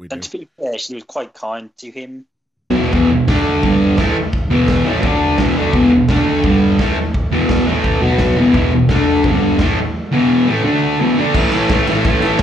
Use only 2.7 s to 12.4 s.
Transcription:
2.75 distorted electric guitar E2 B2 E3, floor tom
2.92 distorted electric guitar E2 B2 E3, kick, floor tom
3.10 distorted electric guitar E2 B2, floor tom
3.28 distorted electric guitar D3 A3 D4, kick, snare, floor tom
3.46 floor tom
3.63 distorted electric guitar G2 D3 G3, kick, floor tom
3.81 floor tom
3.98 distorted electric guitar A2 E3 A3, kick, snare, floor tom
4.16 floor tom
4.33 kick, floor tom
4.50 distorted electric guitar E2 B2 E3, floor tom
4.68 kick, snare, floor tom
4.85 distorted electric guitar A2 E3 A3, floor tom
5.03 distorted electric guitar D3 A3 D4, kick, floor tom
5.20 floor tom
5.38 distorted electric guitar E2 B2 E3, kick, snare, floor tom
5.56 distorted electric guitar D3 A3 D4, floor tom
5.73 distorted electric guitar E2 B2 E3, kick, floor tom
5.91 distorted electric guitar E2 B2, floor tom
6.08 distorted electric guitar D3 A3 D4, kick, snare, floor tom
6.27 floor tom
6.44 distorted electric guitar G2 D3 G3, kick, floor tom
6.62 floor tom
6.79 distorted electric guitar A2 E3 A3, kick, snare, floor tom
6.97 floor tom
7.14 kick, floor tom
7.32 distorted electric guitar E2 B2 E3, floor tom
7.49 kick, snare, floor tom
7.66 distorted electric guitar A2 E3 A3, floor tom
7.84 kick, floor tom
8.01 distorted electric guitar B2 F#3 B3, floor tom
8.18 kick, snare, floor tom
8.37 distorted electric guitar E2 B2 E3, floor tom
8.54 distorted electric guitar E2 B2 E3, kick, floor tom
8.72 distorted electric guitar E2 B2, floor tom
8.89 distorted electric guitar D3 A3 D4, kick, snare, floor tom
9.07 floor tom
9.24 distorted electric guitar G2 D3 G3, kick, floor tom
9.42 floor tom
9.59 distorted electric guitar A2 E3 A3, kick, snare, floor tom
9.77 floor tom
10.12 distorted electric guitar E2 B2 E3
10.47 distorted electric guitar A2 E3 A3
10.63 distorted electric guitar D3 A3 D4
10.99 distorted electric guitar E2 B2 E3
11.17 distorted electric guitar D3 A3 D4
11.34 distorted electric guitar A2 E3 A3, kick, crash
11.52 distorted electric guitar A2 E3 A3, ride
11.69 distorted electric guitar A2 E3 A3, kick, snare, ride
11.87 distorted electric guitar A2 E3 A3, ride
12.05 distorted electric guitar A2 E3 A3, kick, ride
12.22 distorted electric guitar A2 E3 A3, ride
12.39 distorted electric guitar A2 E3, kick, snare, ride

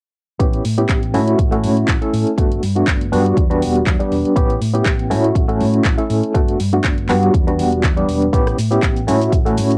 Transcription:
0.39 fingered electric bass A1, reed electric piano B3 C#4 E4 G4, kick, closed hi-hat
0.53 closed hi-hat
0.65 fingered electric bass A2, open hi-hat
0.77 reed electric piano B3 C#4 E4 G4, closed hi-hat
0.89 fingered electric bass A1, kick, clap, closed hi-hat
1.03 closed hi-hat
1.14 fingered electric bass A2, reed electric piano A3 C#4 E4 F#4, open hi-hat
1.27 closed hi-hat
1.39 fingered electric bass A1, kick, closed hi-hat
1.51 reed electric piano A3 C#4 E4 F#4, closed hi-hat
1.64 fingered electric bass A2, open hi-hat
1.77 closed hi-hat
1.88 fingered electric bass A1, kick, clap, closed hi-hat
2.01 reed electric piano A3 C#4 E4 A4, closed hi-hat
2.13 fingered electric bass A2, open hi-hat
2.27 closed hi-hat
2.38 fingered electric bass G1, reed electric piano A3 B3 D4 F#4, kick, closed hi-hat
2.52 closed hi-hat
2.63 fingered electric bass G2, open hi-hat
2.76 reed electric piano A3 B3 D4 F#4, closed hi-hat
2.87 fingered electric bass G1, kick, clap, closed hi-hat
3.01 closed hi-hat
3.12 fingered electric bass G2, reed electric piano G3 B3 D4 F#4, open hi-hat
3.26 closed hi-hat
3.37 fingered electric bass E2, kick, closed hi-hat
3.50 reed electric piano G3 B3 D4 F#4, closed hi-hat
3.62 fingered electric bass E1, open hi-hat
3.76 closed hi-hat
3.87 fingered electric bass E2, kick, clap, closed hi-hat
4.00 reed electric piano G3 B3 D4 G4, closed hi-hat
4.12 fingered electric bass E1, open hi-hat
4.25 closed hi-hat
4.36 fingered electric bass A1, reed electric piano B3 C#4 E4 G4, kick, closed hi-hat
4.50 closed hi-hat
4.61 fingered electric bass A2, open hi-hat
4.74 reed electric piano B3 C#4 E4 G4, closed hi-hat
4.86 fingered electric bass A1, kick, clap, closed hi-hat
4.99 closed hi-hat
5.10 fingered electric bass A2, reed electric piano A3 C#4 E4 F#4, open hi-hat
5.24 closed hi-hat
5.35 fingered electric bass A1, kick, closed hi-hat
5.48 reed electric piano A3 C#4 E4 F#4, closed hi-hat
5.60 fingered electric bass A2, open hi-hat
5.74 closed hi-hat
5.85 fingered electric bass A1, kick, clap, closed hi-hat
5.98 reed electric piano A3 C#4 E4 A4, closed hi-hat
6.10 fingered electric bass A2, open hi-hat
6.23 closed hi-hat
6.34 fingered electric bass G1, reed electric piano A3 B3 D4 F#4, kick, closed hi-hat
6.48 closed hi-hat
6.60 fingered electric bass G2, open hi-hat
6.73 reed electric piano A3 B3 D4 F#4, closed hi-hat
6.84 fingered electric bass G1, kick, clap, closed hi-hat
6.98 closed hi-hat
7.09 fingered electric bass G2, reed electric piano G3 B3 D4 F#4, clap, open hi-hat
7.23 closed hi-hat
7.34 fingered electric bass E2, kick, closed hi-hat
7.47 reed electric piano G3 B3 D4 F#4, closed hi-hat
7.59 fingered electric bass E1, open hi-hat
7.72 closed hi-hat
7.83 fingered electric bass E2, kick, clap, closed hi-hat
7.97 reed electric piano G3 B3 D4 G4, closed hi-hat
8.09 fingered electric bass E1, open hi-hat
8.22 closed hi-hat
8.32 fingered electric bass A1, reed electric piano B3 C#4 E4 G4, kick, closed hi-hat, shaker
8.47 cross-stick, closed hi-hat, shaker
8.58 fingered electric bass A2, open hi-hat, shaker
8.71 reed electric piano B3 C#4 E4 G4, closed hi-hat, shaker
8.83 fingered electric bass A1, kick, clap, closed hi-hat, shaker
8.96 closed hi-hat, shaker
9.07 fingered electric bass A2, reed electric piano A3 C#4 E4 F#4, open hi-hat, shaker
9.21 closed hi-hat, shaker
9.32 fingered electric bass A1, kick, closed hi-hat, shaker
9.45 reed electric piano A3 C#4 E4 F#4, closed hi-hat, shaker
9.57 fingered electric bass A2, open hi-hat, shaker
9.71 closed hi-hat, shaker

